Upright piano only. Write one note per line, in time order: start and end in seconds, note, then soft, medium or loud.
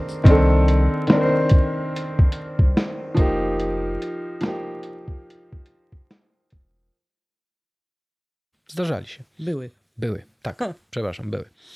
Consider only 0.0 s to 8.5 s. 0.00 0.24 D#3 soft
0.00 0.28 A#3 medium
0.00 0.26 C4 medium
0.00 0.27 D4 medium
0.00 0.21 D#4 medium
0.00 0.27 A#4 medium
0.00 0.28 C5 medium
0.24 0.99 D#3 medium
0.24 1.00 C4 medium
0.28 1.01 D4 medium
0.28 1.03 A4 medium
1.07 2.57 D#3 medium
1.07 2.58 C4 medium
1.12 2.59 D4 medium
1.12 1.19 A#4 medium
1.21 2.64 C5 medium
3.14 4.28 F3 medium
3.14 4.29 A#3 medium
3.19 4.30 D#4 medium
3.19 4.31 G4 medium
4.41 5.90 F3 medium
4.41 5.92 A#3 medium
4.45 5.93 D#4 medium
4.45 5.94 G4 medium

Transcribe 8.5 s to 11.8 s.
zdarzali się. Były. Były, tak, przepraszam, były.